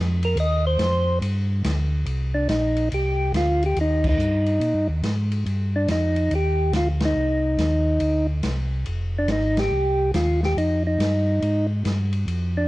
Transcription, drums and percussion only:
0.23 ride medium
0.37 ride medium
0.79 snare medium
0.79 hi-hat pedal medium
0.79 ride medium
1.22 ride medium
1.64 snare medium
1.64 hi-hat pedal medium
1.64 ride medium
2.06 ride medium
2.49 snare medium
2.49 hi-hat pedal soft
2.49 ride medium
2.76 ride soft
2.92 ride medium
3.34 snare medium
3.34 hi-hat pedal medium
3.34 ride medium
3.62 ride soft
3.76 ride medium
4.04 kick medium
4.04 crash medium
4.19 hi-hat pedal soft
4.46 ride soft
4.61 ride medium
5.03 snare medium
5.03 hi-hat pedal medium
5.03 ride medium
5.32 ride soft
5.46 ride medium
5.88 snare medium
5.88 hi-hat pedal medium
5.88 ride medium
6.16 ride soft
6.31 ride medium
6.73 snare medium
6.73 hi-hat pedal medium
6.73 ride medium
7.00 snare medium
7.00 ride medium
7.58 snare medium
7.58 hi-hat pedal soft
7.58 ride medium
8.00 ride medium
8.43 snare medium
8.43 hi-hat pedal medium
8.43 ride medium
8.86 ride medium
9.28 snare medium
9.28 hi-hat pedal medium
9.28 ride medium
9.57 snare medium
9.57 ride medium
10.14 snare medium
10.14 hi-hat pedal medium
10.14 ride medium
10.43 snare soft
10.58 ride medium
11.00 snare medium
11.00 hi-hat pedal medium
11.00 ride medium
11.42 ride medium
11.85 snare medium
11.85 hi-hat pedal medium
11.85 ride medium
12.12 ride soft
12.28 ride medium

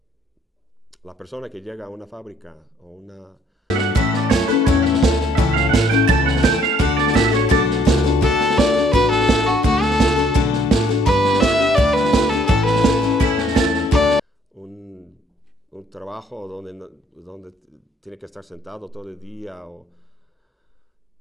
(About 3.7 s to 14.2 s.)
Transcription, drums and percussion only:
3.78 snare soft
3.96 kick loud
3.96 snare soft
4.14 snare soft
4.31 kick medium
4.31 snare loud
4.31 hi-hat pedal medium
4.49 snare soft
4.67 kick loud
4.67 snare soft
4.85 snare soft
4.94 snare soft
5.03 kick medium
5.03 snare loud
5.03 hi-hat pedal medium
5.21 snare soft
5.38 kick loud
5.38 snare soft
5.56 snare soft
5.74 kick medium
5.74 snare loud
5.74 hi-hat pedal medium
5.92 snare soft
6.09 kick loud
6.09 snare soft
6.27 snare soft
6.36 snare soft
6.44 kick medium
6.44 snare loud
6.44 hi-hat pedal medium
6.62 snare soft
6.79 kick loud
6.79 snare soft
6.98 snare soft
7.07 snare soft
7.16 kick medium
7.16 snare loud
7.16 hi-hat pedal medium
7.33 snare soft
7.51 kick loud
7.51 snare soft
7.70 snare soft
7.87 kick medium
7.87 snare loud
7.87 hi-hat pedal medium
8.05 snare soft
8.22 kick loud
8.22 snare soft
8.41 snare soft
8.50 snare soft
8.58 kick medium
8.58 snare loud
8.58 hi-hat pedal medium
8.76 snare soft
8.93 kick loud
8.93 snare soft
9.12 snare soft
9.20 snare soft
9.29 kick medium
9.29 snare loud
9.29 hi-hat pedal medium
9.47 snare soft
9.64 kick loud
9.64 snare soft
9.82 snare soft
9.91 snare soft
10.00 kick medium
10.00 snare loud
10.00 hi-hat pedal medium
10.17 snare soft
10.35 kick loud
10.35 snare soft
10.53 snare soft
10.71 kick medium
10.71 snare loud
10.71 hi-hat pedal medium
10.89 snare soft
11.06 kick loud
11.06 snare soft
11.24 snare soft
11.33 snare soft
11.42 kick medium
11.42 snare loud
11.42 hi-hat pedal medium
11.60 snare soft
11.78 kick loud
11.78 snare soft
11.96 snare soft
12.05 snare soft
12.13 kick medium
12.13 snare loud
12.13 hi-hat pedal medium
12.31 snare soft
12.49 kick loud
12.49 snare soft
12.67 snare soft
12.75 snare soft
12.84 kick medium
12.84 snare loud
12.84 hi-hat pedal medium
13.03 snare soft
13.20 kick loud
13.20 snare soft
13.38 snare soft
13.47 snare soft
13.56 kick medium
13.56 snare loud
13.56 hi-hat pedal medium
13.74 snare soft
13.92 kick loud
13.92 snare soft
14.10 snare soft

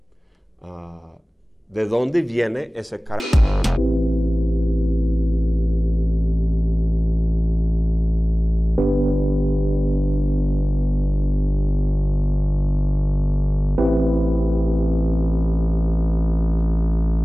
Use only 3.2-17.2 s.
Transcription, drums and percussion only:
3.33 kick loud
3.33 closed hi-hat soft
3.64 snare soft
3.64 closed hi-hat medium
4.09 shaker medium
5.34 shaker medium
9.09 shaker medium
10.34 shaker medium
11.59 shaker medium
12.84 shaker medium
14.09 shaker medium
15.34 shaker medium
16.59 shaker medium

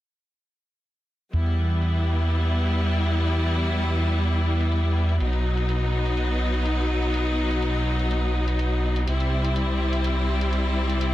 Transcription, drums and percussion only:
1.33 closed hi-hat medium
1.46 closed hi-hat soft
1.70 closed hi-hat soft
1.82 closed hi-hat medium
2.19 closed hi-hat soft
2.30 closed hi-hat medium
2.67 closed hi-hat soft
2.79 closed hi-hat medium
3.15 closed hi-hat soft
3.27 closed hi-hat medium
3.40 closed hi-hat soft
3.64 closed hi-hat soft
3.75 closed hi-hat medium
4.12 closed hi-hat soft
4.24 closed hi-hat medium
4.61 closed hi-hat soft
4.72 closed hi-hat medium
5.09 closed hi-hat soft
5.20 closed hi-hat medium
5.33 closed hi-hat soft
5.57 closed hi-hat soft
5.69 closed hi-hat medium
6.06 closed hi-hat soft
6.17 closed hi-hat medium
6.54 closed hi-hat soft
6.66 closed hi-hat medium
7.03 closed hi-hat soft
7.14 closed hi-hat medium
7.27 closed hi-hat soft
7.51 closed hi-hat soft
7.62 closed hi-hat medium
7.99 closed hi-hat soft
8.11 closed hi-hat medium
8.48 closed hi-hat soft
8.59 closed hi-hat medium
8.96 closed hi-hat soft
9.07 closed hi-hat medium
9.20 closed hi-hat soft
9.44 closed hi-hat soft
9.56 closed hi-hat medium
9.93 closed hi-hat soft
10.04 closed hi-hat medium
10.41 closed hi-hat soft
10.53 closed hi-hat medium
10.90 closed hi-hat soft
11.01 closed hi-hat medium

